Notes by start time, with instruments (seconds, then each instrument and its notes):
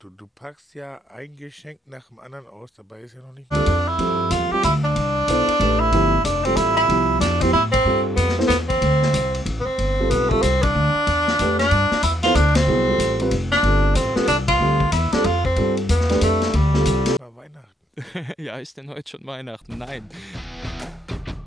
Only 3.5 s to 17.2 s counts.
Already playing: upright bass D2, tenor saxophone D4
3.55 grand piano G3 C4 F4 A4, ride
3.66 upright bass F2, ride
3.88 tenor saxophone E4
3.98 upright bass G2, grand piano F3 G3 C4 A4, ride
4.30 upright bass E2, tenor saxophone F4, hi-hat pedal, ride
4.51 grand piano G3 C4 F4 G4, tenor saxophone G4, muted upright bass stroke
4.63 upright bass D2, tenor saxophone E4, hi-hat pedal, ride
4.84 tenor saxophone D4
4.96 upright bass C2, ride
5.28 upright bass B1, grand piano B3 E4 A4 C5, hi-hat pedal, ride
5.48 muted upright bass stroke, ride
5.60 upright bass A1, grand piano A3 D4 G4 B4, ride
5.80 tenor saxophone E4
5.92 upright bass G1, grand piano F3 B3 E4 G4, ride
6.24 upright bass F1, tenor saxophone D4, hi-hat pedal, ride
6.45 grand piano G3 C4 F4 A4, tenor saxophone C4, ride
6.56 upright bass A1, tenor saxophone E4, hi-hat pedal, ride
6.77 tenor saxophone E4, ride
6.89 upright bass C2, grand piano F3 B3 E4 G4, ride
7.20 upright bass F2, tenor saxophone D4, snare, hi-hat pedal, ride
7.41 grand piano F3 B3 E4 G4, tenor saxophone C4, kick, ride
7.53 upright bass A2, tenor saxophone E4
7.72 tenor saxophone C4, kick, ride
7.85 upright bass G2, grand piano G3 C4 F4 A4
8.16 upright bass F2, tenor saxophone B3, hi-hat pedal, ride
8.29 snare
8.38 grand piano B3 E4 A4 C5, snare
8.48 upright bass E2, tenor saxophone B3, snare, hi-hat pedal, ride
8.69 tenor saxophone C4, kick, ride
8.81 upright bass D2, ride
9.02 snare
9.14 upright bass C2, hi-hat pedal, ride
9.34 ride
9.46 upright bass A1, ride
9.60 tenor saxophone B3
9.66 tenor saxophone C4, muted upright bass stroke
9.78 upright bass G1, ride
10.00 grand piano G3 C4 F4 A4
10.10 upright bass B1, tenor saxophone B3, hi-hat pedal, ride
10.30 grand piano G3 C4 F4 A4, tenor saxophone A3, kick
10.43 upright bass C2, tenor saxophone C4, hi-hat pedal, ride
10.63 tenor saxophone D4, kick, ride
10.75 upright bass D2
10.95 muted upright bass stroke
11.07 upright bass E2, ride
11.28 snare
11.39 upright bass F2, grand piano A3 D4 G4 B4, hi-hat pedal, ride
11.59 tenor saxophone D4, snare, ride
11.71 upright bass G2, ride
11.91 muted upright bass stroke, snare
12.03 upright bass E2, tenor saxophone E4, hi-hat pedal, ride
12.23 grand piano B3 E4 A4 C5, tenor saxophone F4, snare, ride
12.35 upright bass D2, tenor saxophone D4, hi-hat pedal, ride
12.55 tenor saxophone C4, snare, ride
12.67 upright bass C2, grand piano F#3 B3 E4 G#4
12.88 grand piano G3 C4 F4 A4
12.98 upright bass A1, hi-hat pedal, ride
13.19 grand piano G3 C4 F4 B4, ride
13.31 upright bass F1, ride
13.52 tenor saxophone D4, snare
13.63 upright bass G1, grand piano G3 C4 F4 A4, ride
13.95 upright bass A1, tenor saxophone C4, hi-hat pedal, ride
14.16 grand piano G3 C4 F4 A4, tenor saxophone B3, muted upright bass stroke, snare
14.27 upright bass C2, tenor saxophone D4, hi-hat pedal, ride
14.48 tenor saxophone F4, kick, ride
14.59 upright bass D2, grand piano G3 C4 F4 A4
14.80 kick
14.92 upright bass E2, tenor saxophone E4, hi-hat pedal, ride
15.12 grand piano G3 C4 F4 A4, tenor saxophone D4, muted upright bass stroke, snare, ride
15.24 upright bass F2, tenor saxophone F4, ride
15.45 tenor saxophone C4, kick
15.56 upright bass G2, grand piano G3 C4 F4 A4, ride
15.77 ride
15.89 upright bass E2, tenor saxophone B3, hi-hat pedal, ride
16.00 snare
16.09 grand piano A3 D4 G4 B4, snare, ride
16.21 upright bass F2, tenor saxophone A3, hi-hat pedal, ride
16.42 snare, ride
16.53 upright bass D2, tenor saxophone G3, ride
16.74 grand piano G3 C4 F4 A4, snare
16.85 upright bass C2, hi-hat pedal, ride
17.06 grand piano G3 C4 F4 A4, snare, ride